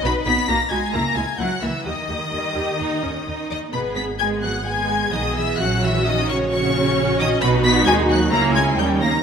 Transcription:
X:1
M:4/4
L:1/8
Q:1/4=130
K:G#m
V:1 name="Violin section"
b b' a' g' a' g' f' e' | d'6- d' d' | b b' g' f' g'2 d' e' | f' e' d' c' c'3 d' |
b b' g' f' a' g' =g' a' |]
V:2 name="Violin section"
B b a g a g f e | d6- d d | B b g f g2 d e | f e d c c3 d |
B b g f a g =g a |]
V:3 name="Viola section"
[DF] [DF] [DF] [DF] [A,E] [A,E] [A,E] [A,E] | [A,=G] [A,G] =G, G D C D2 | [B,G]2 [B,G]2 [B,G]2 [B,G]2 | [CF]4 [CF]4 |
[DF]4 [CE]2 [CD]2 |]
V:4 name="Cello section" clef=bass
B,, B, A, G, A, G, F, E, | D,6- D, D, | B,, B, G, F, G,2 D, E, | F, E, D, C, C,3 D, |
B,, B, G, F, A, G, =G, A, |]
V:5 name="Double bass section" clef=bass
B,,, B,,, B,,, B,,, C,, C,, C,, C,, | D,, D,, D,, D,, D,, D,, D,, D,, | G,,,6 B,,,2 | A,,,8 |
B,,,2 D,,2 C,,2 D,,2 |]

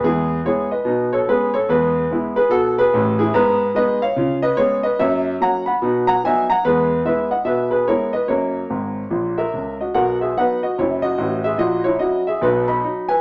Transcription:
X:1
M:4/4
L:1/8
Q:"Swing" 1/4=145
K:E
V:1 name="Grand piano"
[EG]2 [Gc] [Bd]2 [Ac] [GB] [Ac] | [GB]3 [GB] [FA] [GB]2 [EG] | [K:B] [GB]2 [Bd] [c^e]2 [Bd] [Gc] [Bd] | [ce]2 [fa] [fb]2 [fa] [eg] [fa] |
[GB]2 [Be] [df] [Be] [GB] [Ac] [Bd] | [Ac]4- [Ac] [Ae]2 [Fd] | [Af] [Ge] [Bf] [Fd] [Ec] [Fd]2 [Ge] | [Fd] [Ec] [Fd] [Ge] [DB] [db]2 [Bg] |]
V:2 name="Grand piano" clef=bass
[E,,G,]2 [G,B,E]2 [B,,D]2 [G,B,C]2 | [E,,G,]2 [G,B,E]2 B,,2 [A,,,A,,]2 | [K:B] [G,,B,]2 [G,B,D]2 [C,^E]2 [G,B,C]2 | [F,,A,]2 [F,A,C]2 [B,,D]2 [F,B,D]2 |
[E,,G,]2 [G,B,E]2 B,,2 [G,B,E]2 | [F,,A,]2 [G,,,G,,]2 [A,,,A,,]2 [C,,C,]2 | [B,,,B,,]2 [F,B,D]2 [F,,,F,,]2 [=A,,,=A,,]2 | [A,,,A,,]2 [F,CE]2 [B,,,B,,]2 [F,D]2 |]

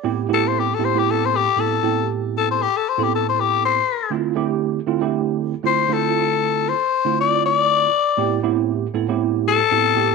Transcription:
X:1
M:4/4
L:1/16
Q:"Swing 16ths" 1/4=118
K:Am
V:1 name="Tenor saxophone"
z2 A c G A c G A c G2 A4 | z2 A c G A c G A c G2 c4 | z12 c2 A2- | A4 c4 d2 d6- |
d2 z8 A6 |]
V:2 name="Tine electric piano"
[A,,B,CEG]2 [A,,B,CEG]3 z [A,,B,CEG] [A,,B,CEG]4 z [A,,B,CEA]2 [A,,B,CEG]2- | [A,,B,CEG]4 z3 [A,,B,CEA]6 z3 | [D,A,CEF]2 [D,A,CEG]3 z [D,A,CEF] [D,A,CEG]4 z [D,A,CEF]2 [D,A,CEF]2- | [D,A,CEF]4 z3 [D,A,CEF]6 z3 |
[A,,B,CEG]2 [A,,B,CEG]3 z [A,,B,CEA] [A,,B,CEG]4 z [A,,B,CEG]2 [A,,B,CEG]2 |]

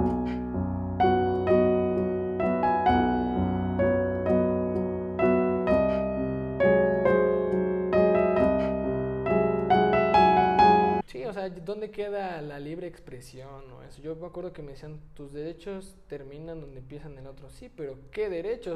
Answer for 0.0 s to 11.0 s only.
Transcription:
X:1
M:12/8
L:1/16
Q:3/8=44
K:G#m
V:1 name="Grand piano"
g4 f2 d4 e g f4 c2 d4 e2 | d4 c2 ^B4 d e d4 e2 f e g f g2 |]
V:2 name="Grand piano" clef=bass
B,,,2 F,,2 [F,B,F]2 [F,B,F]2 F,2 [F,B,F]2 B,,,2 F,,2 [F,B,F]2 [F,B,F]2 F,2 [F,B,F]2 | ^B,,,2 ^B,,2 [F,G,G]2 [F,G,G]2 F,2 [F,G,G]2 B,,,2 B,,2 [F,G,G]2 [F,G,G]2 F,2 [F,G,G]2 |]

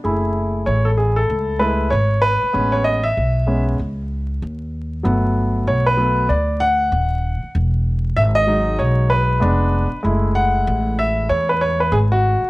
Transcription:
X:1
M:4/4
L:1/16
Q:"Swing 16ths" 1/4=96
K:F#dor
V:1 name="Grand piano"
z4 c A G A3 B2 c2 B2- | B c d e4 z8 z | z4 c B3 =d2 f6 | z4 e d3 c2 B6 |
z2 f4 e2 c B c B G F3 |]
V:2 name="Grand piano"
[A,EG]8- [A,EG]2 [G,A,E]2 z4 | [G,B,C]2 z4 [G,B,C]2 z8 | [F,A,B,]6 [F,A,B,]2 z8 | z6 [F,G,D]6 [_A,_C=D]2 z2 |
[G,A,E]16 |]
V:3 name="Upright bass" clef=bass
F,,,4 A,,,4 C,,4 G,,,3 z | A,,,4 B,,,4 C,,4 D,,4 | =G,,,4 B,,,4 =D,,4 ^D,,,3 z | E,,,4 G,,,4 B,,,4 =F,,,3 z |
F,,,4 A,,,4 E,,4 G,,,3 z |]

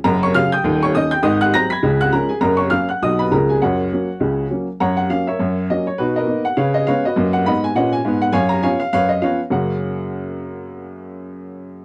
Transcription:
X:1
M:4/4
L:1/8
Q:"Swing" 1/4=202
K:F#
V:1 name="Upright piano"
[Aa] [cc'] [ee'] [=gd'=g']2 [cc'] [dd'] [gg'] | [dd'] [ff'] [aa'] [bg'b']2 [ff'] [Aa] [Gg] | [Aa] [cc'] [ee'] [ff'] [dd'] [Bb] [Aa] [Gg] | [Fcf]6 z2 |
[cfa] f e [Ac=e]3 d c | [DFB] [ABd]2 f [Bce] d [Bce] [FBd]- | [FBd] f [dfb] g [Bdf] g2 f | [ceg] a [ceg] e [Bce] d [Bce] z |
[F,,C,A,CFAf]8- | [F,,C,A,CFAf]8 |]
V:2 name="Upright piano" clef=bass
[F,,,F,,]2 [C,F,C]2 [D,,,D,,]2 [D,A,C]2 | [G,,,G,,]2 [F,G,^B,]2 [C,,C,]2 [E,G,C]2 | [F,,,F,,]2 [F,A,C]2 [B,,,B,,F,B,D]2 [C,,C,E,G,C]2 | [F,,,F,,]2 [F,A,C]2 [C,,C,]2 [F,A,C]2 |
F,,2 [F,A,C]2 F,,2 [F,A,C]2 | B,,2 [A,B,D]2 C,2 [G,B,C]2 | [F,,A,]2 [G,,B,]2 [A,,C]2 [G,,B,]2 | F,,2 [E,B,C]2 F,,2 [E,B,C]2 |
z8 | z8 |]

